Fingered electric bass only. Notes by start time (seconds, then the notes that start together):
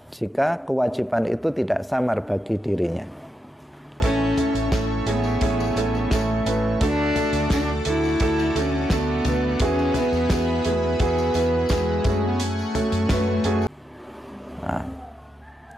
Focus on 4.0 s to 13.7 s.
4.02 A1
4.55 A1
4.72 A1
5.06 A1
5.41 A1
5.76 A1
6.11 A1
6.46 A1
6.81 D2
7.33 D2
7.86 D2
8.20 D2
8.55 D2
8.90 D2
9.25 D2
9.60 E2
10.12 E2
10.30 E2
10.65 E2
11.00 E2
11.35 E2
11.70 E2
12.05 F#2
12.92 F#2
13.10 F#2
13.44 F#2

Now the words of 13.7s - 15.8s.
Nah,